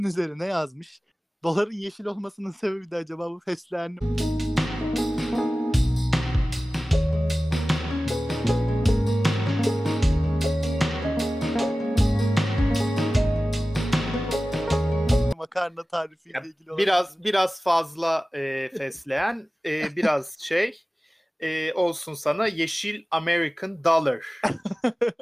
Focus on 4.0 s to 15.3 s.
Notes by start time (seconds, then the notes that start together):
Already playing: G#1 A#3 B3 G#4
4.18 D#4, closed hi-hat, tambourine
4.40 closed hi-hat, tambourine
4.56 snare, closed hi-hat, tambourine
4.81 D#4
4.93 A#3 B3, closed hi-hat, tambourine
4.98 G#4
5.18 snare, tambourine
5.33 A#3 B3, tambourine
5.37 D#4 G#4
5.74 B1, kick, closed hi-hat, tambourine
5.96 tambourine
6.13 snare, closed hi-hat, tambourine
6.35 kick
6.52 closed hi-hat, tambourine
6.74 snare, tambourine
6.91 D#2 C#4 C#5, kick, closed hi-hat, tambourine
7.13 G#3
7.30 closed hi-hat, tambourine
7.51 A#3, snare, tambourine
7.69 snare, closed hi-hat, tambourine
7.91 C#4
8.06 A#2 C#4, closed hi-hat, tambourine
8.10 G#4 B4
8.29 D#4, snare, tambourine
8.44 A#1 A#2 C#4, closed hi-hat, tambourine
8.49 G#4 B4
8.68 G#3
8.83 G#2 A#3 C#4, kick, closed hi-hat, tambourine
8.88 G#4 A#4
9.06 A#3, tambourine
9.24 snare, closed hi-hat, tambourine
9.46 C#4, snare
9.59 A#3
9.63 C#4 A#4, closed hi-hat, tambourine
9.69 G#4
9.85 D#4, snare, tambourine
10.02 D#2, kick, closed hi-hat, tambourine
10.24 G#3
10.41 C#5, closed hi-hat, tambourine
10.63 A#3, closed hi-hat, tambourine
10.80 snare, closed hi-hat, tambourine
11.02 C#4 D#5
11.17 A#3 C#4, closed hi-hat, tambourine
11.22 G#4
11.41 D#4, snare, tambourine
11.56 A#3 C#4, closed hi-hat, tambourine
11.61 G#4 C#5
11.80 G#3
11.96 G#2 A#3 C#4, kick, closed hi-hat, tambourine
12.01 G#4
12.19 A#3, tambourine
12.36 snare, closed hi-hat, tambourine
12.58 C#4, kick
12.71 A#3
12.75 closed hi-hat, tambourine
12.80 G#4
12.96 D#4, snare, tambourine
13.14 G#1 D#5, kick, closed hi-hat, tambourine
13.36 G#3
13.53 closed hi-hat, tambourine
13.75 A#3, snare, tambourine
13.92 snare, closed hi-hat, tambourine
14.13 B3
14.29 A#4 C#5, closed hi-hat, tambourine
14.34 G#4
14.52 D#4, snare, tambourine
14.68 D#2 A#4 C#5, closed hi-hat, tambourine
14.72 G#4
14.91 G#3
15.07 B1 A#3 B3, kick, closed hi-hat, tambourine
15.11 G#4 C#5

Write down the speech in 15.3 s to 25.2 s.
makarna tarifiyle Ya, ilgili olabilir. Biraz biraz fazla e, fesleğen, e, biraz şey e, olsun sana yeşil American Dollar.